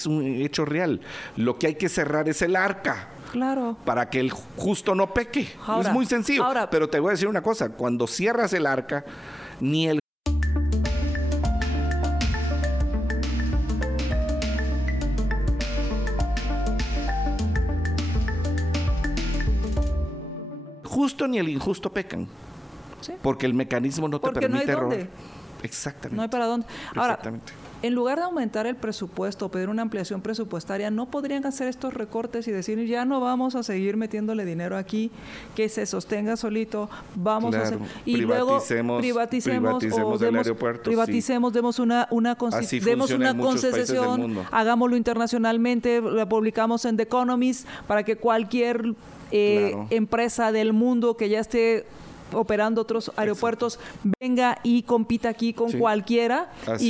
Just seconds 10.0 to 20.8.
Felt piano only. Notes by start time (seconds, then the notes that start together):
10.84 D5
11.43 F5
12.03 F5
12.62 D5
13.81 C5
14.11 D#5
15.59 D5
16.19 F5
17.08 G5
19.77 D5